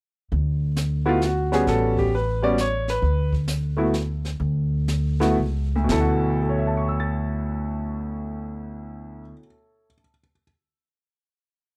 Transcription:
0.32 1.62 D2 medium
0.32 brush sweep soft
0.32 kick soft
0.76 snare medium
0.76 hi-hat pedal medium
1.06 1.19 A3 medium
1.06 1.19 B3 medium
1.06 1.20 E4 medium
1.06 1.22 F4 medium
1.06 1.19 F#4 medium
1.22 1.52 F#4 medium
1.22 snare medium
1.22 hi-hat pedal soft
1.52 2.08 G3 medium
1.52 2.08 B3 medium
1.52 2.09 C#4 medium
1.52 2.09 F#4 medium
1.52 1.67 G#4 medium
1.52 snare soft
1.67 2.97 A1 medium
1.67 1.96 A4 medium
1.67 brush sweep soft
1.67 kick soft
1.67 snare soft
1.97 2.12 G4 medium
1.97 kick soft
2.15 2.42 B4 medium
2.42 2.55 G3 medium
2.42 2.56 B3 medium
2.42 2.56 C#4 medium
2.42 2.56 F#4 medium
2.42 2.57 D5 medium
2.58 2.88 C#5 medium
2.58 snare medium
2.58 hi-hat pedal medium
2.88 3.30 B4 medium
2.88 snare soft
3.02 4.35 D2 medium
3.02 brush sweep soft
3.02 kick soft
3.33 kick soft
3.48 snare medium
3.48 hi-hat pedal medium
3.77 3.90 A3 medium
3.77 3.91 B3 soft
3.77 3.91 E4 medium
3.77 3.91 F#4 medium
3.94 snare medium
3.94 hi-hat pedal soft
4.25 snare soft
4.40 5.33 D2 medium
4.40 brush sweep soft
4.40 kick soft
4.88 snare medium
4.88 hi-hat pedal medium
5.20 5.35 A3 medium
5.20 5.35 B3 medium
5.20 5.35 E4 medium
5.20 5.36 F#4 medium
5.20 snare soft
5.37 5.85 C#2 medium
5.76 9.22 D2 medium
5.84 9.31 B2 medium
5.89 9.32 D2 medium
5.89 9.38 E4 soft
5.89 6.41 A4 medium
5.89 kick medium
5.89 snare medium
6.00 9.47 F#4 medium
6.42 9.85 A4 soft
6.49 9.92 C#5 soft
6.58 10.01 E5 soft
6.67 10.10 A5 soft
6.77 10.20 C#6 soft
6.88 10.31 E6 soft
7.00 10.42 A6 soft

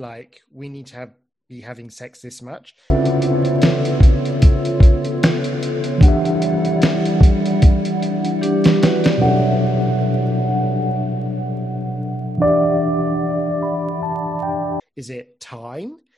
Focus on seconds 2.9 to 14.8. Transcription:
2.90 5.95 C#3 medium
2.90 5.98 B3 medium
2.90 5.96 C#4 medium
2.90 5.97 F4 medium
2.90 5.98 F4 medium
2.90 5.98 A4 medium
2.90 5.99 B4 medium
2.90 5.98 C#5 medium
2.90 6.00 E5 medium
3.05 closed hi-hat soft
3.22 closed hi-hat medium
3.45 closed hi-hat soft
3.62 finger snap medium
3.62 snare loud
3.62 closed hi-hat medium
3.85 closed hi-hat medium
4.00 kick medium
4.00 closed hi-hat medium
4.25 closed hi-hat soft
4.42 kick medium
4.42 closed hi-hat medium
4.65 closed hi-hat soft
4.80 kick medium
4.80 closed hi-hat medium
5.05 closed hi-hat soft
5.23 finger snap medium
5.23 snare loud
5.23 closed hi-hat medium
5.44 closed hi-hat medium
5.63 closed hi-hat medium
5.84 closed hi-hat medium
5.98 9.16 E3 medium
5.98 9.18 G3 medium
5.98 9.17 D4 medium
5.98 9.18 E4 medium
5.98 9.18 D5 medium
5.98 9.18 F#5 medium
5.98 kick loud
6.03 9.19 G4 medium
6.03 9.18 F#5 medium
6.03 closed hi-hat medium
6.08 9.21 E5 medium
6.25 closed hi-hat soft
6.42 closed hi-hat medium
6.65 closed hi-hat soft
6.82 finger snap medium
6.82 snare loud
6.82 closed hi-hat medium
7.05 closed hi-hat soft
7.21 kick medium
7.21 closed hi-hat medium
7.46 closed hi-hat soft
7.62 kick medium
7.62 closed hi-hat loud
7.85 closed hi-hat soft
8.02 closed hi-hat medium
8.25 closed hi-hat soft
8.41 8.80 D4 medium
8.41 8.79 G4 medium
8.41 closed hi-hat medium
8.64 snare medium
8.64 closed hi-hat medium
8.81 9.03 F#4 medium
8.81 9.03 B4 medium
8.81 snare medium
8.81 closed hi-hat medium
9.03 9.42 G4 medium
9.03 9.41 D5 medium
9.03 snare medium
9.03 closed hi-hat medium
9.17 12.35 B2 soft
9.17 12.36 F#3 medium
9.17 9.29 C#4 soft
9.22 12.38 A4 medium
9.22 12.39 C#5 soft
9.22 12.37 F#5 medium
9.28 12.39 D4 soft
9.28 12.40 E5 medium
12.38 14.75 E3 medium
12.38 14.77 D4 medium
12.42 14.79 G4 medium
12.42 14.80 D5 medium
12.42 14.78 F#5 soft
12.48 14.80 E5 medium
13.63 13.99 B5 medium
14.03 14.39 A5 medium
14.43 14.79 G5 medium

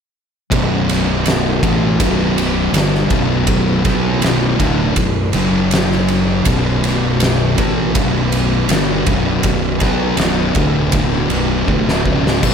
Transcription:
0.50 1.59 B0 medium
0.50 1.61 B1 loud
0.50 1.62 F#2 medium
0.50 1.62 B2 loud
0.50 5.32 B3 medium
0.50 3.47 F#4 medium
0.50 5.31 B4 medium
0.50 kick loud
0.50 ride loud
0.89 snare soft
0.89 ride medium
1.26 snare loud
1.26 ride medium
1.62 1.98 A1 medium
1.62 1.98 A2 medium
1.62 1.99 E3 medium
1.62 1.99 A3 loud
1.62 kick loud
1.62 ride medium
1.99 2.71 B0 loud
1.99 2.73 B1 medium
1.99 2.73 F#2 medium
1.99 2.73 B2 medium
1.99 kick loud
1.99 ride loud
2.38 ride medium
2.72 3.08 G1 loud
2.72 3.10 G2 medium
2.72 3.10 D3 loud
2.72 3.10 G3 loud
2.72 ride loud
2.77 snare loud
2.95 snare soft
3.10 3.81 B0 medium
3.10 3.85 B1 medium
3.10 3.83 F#2 loud
3.10 3.83 B2 loud
3.10 kick loud
3.10 ride medium
3.47 5.33 E4 medium
3.47 kick loud
3.47 ride loud
3.84 4.20 B1 loud
3.84 4.21 B2 medium
3.84 4.21 F#3 medium
3.84 4.22 B3 loud
3.84 kick loud
3.84 snare soft
3.84 ride medium
4.22 4.57 B0 loud
4.22 4.59 B1 medium
4.22 4.59 F#2 loud
4.22 4.59 B2 loud
4.22 snare loud
4.22 ride loud
4.59 4.95 D1 loud
4.59 4.96 D2 loud
4.59 4.96 A2 medium
4.59 4.96 D3 loud
4.59 kick loud
4.59 ride medium
4.96 5.32 B0 medium
4.96 5.27 B1 medium
4.96 5.27 F#2 medium
4.96 kick medium
4.96 ride loud
5.33 6.42 F#1 loud
5.33 6.45 F#2 medium
5.33 6.46 C#3 medium
5.33 6.46 F#3 medium
5.33 6.46 C#4 medium
5.33 6.45 F#4 medium
5.33 ride medium
5.71 snare loud
5.71 ride medium
5.92 snare soft
6.08 ride medium
6.45 7.54 B0 loud
6.45 7.56 B1 medium
6.45 7.57 F#2 loud
6.45 7.57 B2 loud
6.45 12.54 B3 medium
6.45 12.54 F#4 medium
6.45 12.54 B4 medium
6.45 kick loud
6.45 ride loud
6.84 snare soft
6.84 ride medium
7.20 snare loud
7.20 ride medium
7.57 7.93 A1 loud
7.57 7.94 A2 loud
7.57 7.94 E3 loud
7.57 7.95 A3 loud
7.57 kick loud
7.57 ride medium
7.94 8.66 B0 loud
7.94 8.68 B1 loud
7.94 8.69 F#2 medium
7.94 8.69 B2 medium
7.94 kick loud
7.94 ride loud
8.32 ride medium
8.69 9.04 G1 loud
8.69 9.05 G2 medium
8.69 9.06 D3 loud
8.69 9.06 G3 medium
8.69 snare loud
8.69 ride loud
9.06 9.78 B0 medium
9.06 9.80 B1 loud
9.06 9.80 F#2 loud
9.06 9.80 B2 loud
9.06 kick loud
9.06 ride medium
9.43 kick loud
9.43 ride loud
9.80 10.16 B1 medium
9.80 10.17 B2 medium
9.80 10.18 F#3 medium
9.80 10.18 B3 medium
9.80 kick loud
9.80 snare soft
9.80 ride medium
10.17 10.53 B0 loud
10.17 10.54 B1 medium
10.17 10.55 F#2 medium
10.17 10.55 B2 loud
10.17 snare loud
10.17 ride medium
10.55 10.90 D1 medium
10.55 10.90 D2 medium
10.55 10.91 A2 loud
10.55 10.92 D3 loud
10.55 kick loud
10.55 ride medium
10.91 11.28 D1 loud
10.91 11.29 D2 medium
10.91 11.29 A2 loud
10.91 11.30 D3 loud
10.91 kick loud
10.91 ride loud
11.30 11.65 B0 loud
11.30 11.66 B1 medium
11.30 11.67 F#2 medium
11.30 11.67 B2 loud
11.30 ride medium
11.67 12.02 D1 loud
11.67 12.04 D2 medium
11.67 12.04 A2 medium
11.67 12.05 D3 medium
11.67 kick medium
11.89 snare medium
12.05 12.40 C#1 loud
12.05 12.41 C#2 medium
12.05 12.41 G#2 loud
12.05 12.42 C#3 loud
12.05 kick medium
12.27 snare loud
12.41 12.54 B0 medium
12.41 12.54 B1 medium
12.41 12.54 F#2 loud
12.41 12.54 B2 loud
12.41 kick loud
12.41 crash loud

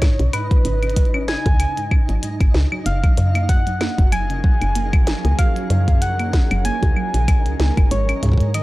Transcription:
0.00 0.15 G#2 medium
0.00 8.63 D#4 medium
0.00 0.35 C#5 loud
0.00 8.63 D#5 medium
0.00 kick loud
0.00 snare loud
0.00 closed hi-hat medium
0.00 claves medium
0.19 0.28 B1 loud
0.19 0.30 C#3 medium
0.19 closed hi-hat soft
0.33 0.47 G#2 medium
0.33 1.30 B4 loud
0.33 closed hi-hat medium
0.33 claves medium
0.51 0.62 F3 medium
0.51 kick loud
0.51 closed hi-hat soft
0.65 1.36 G#1 loud
0.65 0.79 C#3 medium
0.65 closed hi-hat medium
0.83 0.96 C#3 medium
0.83 closed hi-hat soft
0.83 claves medium
0.90 closed hi-hat soft
0.96 1.13 F#3 medium
0.96 kick loud
0.96 closed hi-hat loud
1.05 closed hi-hat soft
1.14 1.27 C#4 loud
1.14 claves medium
1.28 1.36 C#3 medium
1.28 2.54 G#5 loud
1.28 snare loud
1.28 closed hi-hat soft
1.46 1.65 C#2 loud
1.46 1.57 G#2 medium
1.46 kick loud
1.46 closed hi-hat soft
1.60 1.73 C#3 medium
1.60 closed hi-hat medium
1.60 claves medium
1.77 1.88 G#2 medium
1.77 closed hi-hat soft
1.91 1.99 C#2 medium
1.91 kick loud
1.91 claves medium
2.09 2.18 G#1 medium
2.09 2.15 F#3 medium
2.09 closed hi-hat soft
2.23 2.40 G#2 medium
2.23 closed hi-hat medium
2.40 2.49 G#1 medium
2.40 2.51 C#2 medium
2.40 kick loud
2.40 closed hi-hat soft
2.40 claves soft
2.54 2.66 C#2 loud
2.54 2.68 C#3 loud
2.54 snare loud
2.72 2.85 F#3 medium
2.72 claves medium
2.86 3.08 F#1 loud
2.86 3.00 C#3 medium
2.86 7.87 F3 medium
2.86 7.87 F#3 medium
2.86 7.87 C#4 medium
2.86 7.87 G#4 medium
2.86 8.63 A#4 medium
2.86 3.51 F5 loud
2.86 closed hi-hat medium
3.04 3.14 F#3 medium
3.04 kick loud
3.04 closed hi-hat soft
3.04 claves soft
3.18 3.88 F#2 medium
3.18 3.31 C#3 medium
3.18 closed hi-hat medium
3.35 3.46 A#3 medium
3.35 closed hi-hat soft
3.35 claves medium
3.49 3.63 F#3 medium
3.49 4.12 F#5 loud
3.49 kick loud
3.49 closed hi-hat medium
3.67 3.80 F#3 medium
3.67 closed hi-hat soft
3.81 3.98 A#3 medium
3.81 snare loud
3.81 closed hi-hat soft
3.81 claves soft
3.98 4.52 F#1 loud
3.98 4.12 F#4 loud
3.98 kick loud
3.98 closed hi-hat soft
4.12 4.21 F#3 medium
4.12 5.40 G#5 loud
4.12 closed hi-hat medium
4.12 claves medium
4.30 4.41 C#3 medium
4.30 closed hi-hat soft
4.44 4.58 F#3 medium
4.44 kick loud
4.62 5.15 F#1 medium
4.62 4.72 C#3 medium
4.62 closed hi-hat soft
4.62 claves medium
4.75 4.89 A#3 medium
4.75 closed hi-hat medium
4.93 5.04 F#3 medium
4.93 kick loud
4.93 closed hi-hat soft
4.93 claves medium
5.07 5.24 F#3 medium
5.07 snare loud
5.07 closed hi-hat medium
5.25 5.34 C#2 loud
5.25 5.38 A#3 medium
5.25 closed hi-hat soft
5.39 5.55 F#4 loud
5.39 6.03 F5 loud
5.39 kick loud
5.39 closed hi-hat medium
5.39 claves medium
5.56 5.63 F#3 medium
5.56 closed hi-hat soft
5.70 6.41 F#2 loud
5.70 5.84 C#3 medium
5.70 closed hi-hat medium
5.88 5.99 F#3 medium
5.88 kick loud
5.88 closed hi-hat soft
6.02 6.15 C#3 medium
6.02 6.67 F#5 loud
6.02 closed hi-hat medium
6.19 6.30 A#3 medium
6.19 closed hi-hat soft
6.19 claves medium
6.33 6.47 F#3 medium
6.33 kick loud
6.33 snare loud
6.33 closed hi-hat soft
6.51 6.70 F#1 loud
6.51 6.64 F#3 medium
6.51 closed hi-hat soft
6.51 claves medium
6.65 6.82 A#3 medium
6.65 7.91 G#5 loud
6.65 closed hi-hat medium
6.83 6.92 C#2 loud
6.83 6.96 F#4 loud
6.83 kick loud
6.83 closed hi-hat soft
6.97 7.05 F#3 medium
6.97 claves medium
7.14 7.47 A#1 loud
7.14 7.25 C#3 medium
7.14 closed hi-hat medium
7.28 7.42 F#3 medium
7.28 kick loud
7.28 closed hi-hat medium
7.28 claves medium
7.46 7.55 C#2 medium
7.46 7.56 C#3 medium
7.46 closed hi-hat soft
7.60 7.71 C#2 medium
7.60 7.73 A#3 medium
7.60 snare loud
7.60 closed hi-hat medium
7.77 7.86 F#1 medium
7.77 7.88 F#3 medium
7.77 kick loud
7.77 closed hi-hat soft
7.77 claves medium
7.91 8.13 G#1 loud
7.91 8.63 G#3 medium
7.91 8.08 G#3 medium
7.91 8.63 D#4 medium
7.91 8.63 F#4 medium
7.91 8.63 C#5 medium
7.91 8.51 C#5 loud
7.91 closed hi-hat medium
8.09 8.22 C#4 medium
8.09 closed hi-hat soft
8.09 claves medium
8.23 8.63 G#2 medium
8.23 8.40 G#4 loud
8.23 kick soft
8.23 closed hi-hat medium
8.26 kick medium
8.29 kick medium
8.32 kick medium
8.33 kick medium
8.38 8.47 G#3 medium
8.38 kick medium
8.38 closed hi-hat soft
8.54 8.63 D#3 medium
8.54 8.63 D#5 loud
8.54 closed hi-hat medium
8.54 claves medium

